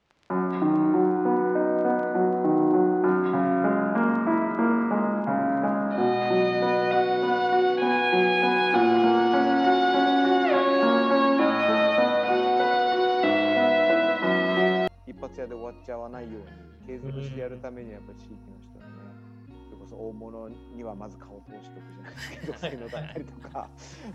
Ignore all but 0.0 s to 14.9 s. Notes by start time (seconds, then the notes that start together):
0.30 F#2
0.61 D#3
0.94 F#3
1.25 B3
1.55 D#4
1.85 B3
2.15 F#3
2.44 D#3
2.74 F#3
3.04 F#2
3.33 C#3
3.64 G#3
3.95 A#3
4.27 E4
4.59 A#3
4.91 G#3
5.27 C#3
5.63 G#3
5.97 B2 D#5
6.30 F#3
6.62 B3
6.91 F#4 F#5
7.22 B3
7.52 F#4
7.82 B3 G#5
8.12 F#3
8.43 B3
8.74 A#2 F#5
9.04 A#3
9.33 C#4
9.64 F#4
9.94 C#4
10.24 F#4
10.52 C#4 C#5
10.82 A#3
11.10 C#4
11.38 A2 D#5
11.68 A3
11.98 B3
12.27 F#4 F#5
12.60 B4
12.92 F#4
13.23 G#2 E5
13.56 B3
13.89 E4 B4
14.21 F#2 E5
14.57 F#3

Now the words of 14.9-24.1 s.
一発屋で終わっちゃわないように継続してやるためにやっぱり地域の人にねそれこそ大物にはまず顔を通しておくじゃないですけどそういうのだったりとか